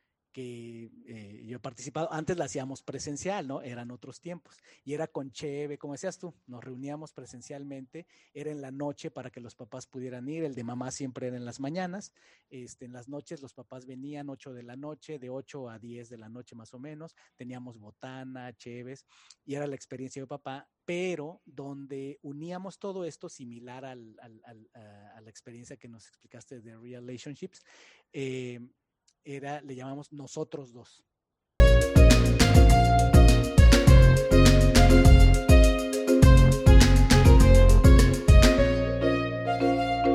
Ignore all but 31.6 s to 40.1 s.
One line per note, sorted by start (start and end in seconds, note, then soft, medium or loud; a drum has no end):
31.60 31.77 A#1 loud
31.67 maracas soft
31.81 31.87 A#4 medium
31.81 31.88 C#5 medium
31.81 closed hi-hat medium
31.81 maracas soft
31.95 32.33 A#1 loud
31.95 32.08 C#4 medium
31.95 32.08 F4 medium
31.95 32.08 A#4 medium
31.95 32.08 C5 medium
31.95 32.08 D#5 medium
31.95 kick medium
31.95 maracas medium
32.11 snare loud
32.11 clap loud
32.11 closed hi-hat medium
32.11 maracas medium
32.26 closed hi-hat soft
32.26 maracas medium
32.40 32.65 G#1 medium
32.40 32.46 A#4 medium
32.40 32.46 C5 medium
32.40 32.52 F5 medium
32.40 snare loud
32.40 clap loud
32.40 closed hi-hat medium
32.40 maracas medium
32.54 32.66 C#4 medium
32.54 32.67 F4 medium
32.54 32.67 A#4 medium
32.54 32.67 C5 medium
32.54 32.67 F5 medium
32.54 kick loud
32.54 maracas medium
32.69 33.07 A#1 loud
32.69 32.82 F5 medium
32.69 closed hi-hat medium
32.69 maracas medium
32.84 maracas medium
32.98 33.05 A#4 medium
32.98 33.05 C5 medium
32.98 closed hi-hat medium
33.13 33.39 A#1 loud
33.13 33.25 C#4 medium
33.13 33.25 F4 medium
33.13 33.26 A#4 medium
33.13 33.26 C5 medium
33.13 33.26 D#5 medium
33.13 kick medium
33.13 maracas medium
33.28 snare medium
33.28 closed hi-hat medium
33.28 maracas medium
33.43 maracas medium
33.57 33.70 A#1 medium
33.57 33.63 A#4 medium
33.57 33.64 C5 medium
33.57 33.70 C#5 medium
33.57 kick loud
33.57 closed hi-hat medium
33.57 maracas medium
33.72 33.84 C#4 medium
33.72 33.84 F4 medium
33.72 33.84 A#4 medium
33.72 33.85 C5 medium
33.72 snare loud
33.72 clap loud
33.72 maracas medium
33.87 34.12 F1 loud
33.87 34.00 C5 loud
33.87 kick loud
33.87 closed hi-hat medium
33.87 maracas medium
34.02 maracas soft
34.16 34.22 G#4 medium
34.16 34.23 C5 medium
34.16 closed hi-hat medium
34.16 maracas soft
34.31 34.69 F#1 medium
34.31 34.43 C4 medium
34.31 34.43 F4 medium
34.31 34.43 G#4 medium
34.31 34.43 C5 medium
34.31 34.44 D#5 medium
34.31 maracas medium
34.46 snare loud
34.46 clap loud
34.46 closed hi-hat medium
34.46 maracas medium
34.61 closed hi-hat soft
34.61 maracas medium
34.75 35.00 F1 loud
34.75 34.81 G#4 medium
34.75 34.82 C5 medium
34.75 34.88 F5 medium
34.75 snare loud
34.75 clap loud
34.75 closed hi-hat medium
34.75 maracas soft
34.90 35.02 C4 medium
34.90 35.02 F4 medium
34.90 35.02 G#4 medium
34.90 35.02 C5 medium
34.90 35.02 F5 medium
34.90 maracas medium
35.05 35.30 F1 loud
35.05 35.17 F5 medium
35.05 kick loud
35.05 closed hi-hat medium
35.05 maracas medium
35.20 maracas medium
35.34 35.40 G#4 medium
35.34 35.41 C5 medium
35.34 closed hi-hat medium
35.48 35.61 C4 medium
35.48 35.61 F4 medium
35.48 35.61 G#4 medium
35.48 35.61 C5 medium
35.48 35.61 D#5 medium
35.48 kick medium
35.48 maracas medium
35.63 closed hi-hat medium
35.63 maracas medium
35.79 maracas medium
35.93 35.99 G#4 medium
35.93 35.99 C5 loud
35.93 closed hi-hat medium
35.93 maracas medium
36.07 36.19 C4 medium
36.07 36.20 F4 medium
36.07 36.20 G#4 medium
36.07 36.20 C5 medium
36.07 maracas medium
36.22 36.47 F1 loud
36.22 36.35 C5 loud
36.22 kick loud
36.22 closed hi-hat medium
36.22 maracas medium
36.37 closed hi-hat medium
36.37 maracas soft
36.51 36.58 G#4 medium
36.51 36.58 C5 medium
36.51 closed hi-hat medium
36.51 maracas medium
36.66 37.04 F#1 medium
36.66 36.78 C4 medium
36.66 36.78 F4 medium
36.66 36.79 G#4 medium
36.66 36.79 C5 medium
36.66 kick medium
36.66 maracas medium
36.81 snare loud
36.81 clap loud
36.81 closed hi-hat medium
36.81 maracas medium
36.96 closed hi-hat soft
36.96 maracas medium
37.10 37.36 F1 loud
37.10 37.16 G#4 medium
37.10 37.23 G#4 medium
37.10 37.17 C5 medium
37.10 snare loud
37.10 clap medium
37.10 closed hi-hat medium
37.25 37.37 C4 medium
37.25 37.37 F4 medium
37.25 37.37 G#4 medium
37.25 37.38 A#4 medium
37.25 37.38 C5 medium
37.25 kick loud
37.25 maracas medium
37.40 37.78 F1 loud
37.40 37.52 C5 medium
37.40 closed hi-hat medium
37.40 maracas medium
37.55 closed hi-hat medium
37.55 maracas medium
37.69 37.75 G#4 medium
37.69 37.76 C5 medium
37.69 closed hi-hat medium
37.69 maracas medium
37.84 38.09 F1 loud
37.84 37.96 C4 medium
37.84 37.96 F4 medium
37.84 37.96 G#4 medium
37.84 37.96 C5 medium
37.84 37.97 C#5 medium
37.84 kick loud
37.84 maracas medium
37.99 cross-stick medium
37.99 snare medium
37.99 closed hi-hat medium
37.99 maracas medium
38.14 closed hi-hat medium
38.14 maracas medium
38.28 38.41 F1 medium
38.28 38.34 G#4 medium
38.28 38.35 C5 medium
38.28 38.41 D#5 medium
38.28 kick loud
38.28 closed hi-hat medium
38.28 maracas medium
38.42 38.55 C4 medium
38.42 38.55 F4 medium
38.42 38.55 G#4 medium
38.42 38.55 C5 medium
38.42 snare loud
38.42 clap loud
38.42 maracas medium
38.58 40.15 A#1 medium
38.58 38.70 C#5 medium
38.87 38.93 A#4 medium
38.87 38.93 C5 medium
39.01 39.13 C#4 medium
39.01 39.14 F4 medium
39.01 39.14 A#4 medium
39.01 39.14 C5 medium
39.01 39.14 D#5 medium
39.45 39.52 A#4 medium
39.45 39.52 C5 medium
39.45 39.58 F5 medium
39.60 39.72 C#4 medium
39.60 39.72 F4 medium
39.60 39.73 A#4 medium
39.60 39.73 C5 medium
39.60 39.73 F5 medium
39.76 39.88 F5 medium
40.04 40.15 C#4 medium
40.04 40.15 F4 medium
40.04 40.15 A#4 medium
40.04 40.15 C5 medium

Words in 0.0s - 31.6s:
que eh, yo he participado, antes la hacíamos presencial, ¿no? Eran otros tiempos. Y era con Cheve, como decías tú, nos reuníamos presencialmente, era en la noche para que los papás pudieran ir, el de mamá siempre era en las mañanas, este, en las noches los papás venían 8 de la noche, de 8 a 10 de la noche más o menos, teníamos botana, Cheves, y era la experiencia de papá, pero donde uníamos todo esto similar al, a, la experiencia que nos explicaste de Relationships. Eh, era, le llamamos nosotros dos.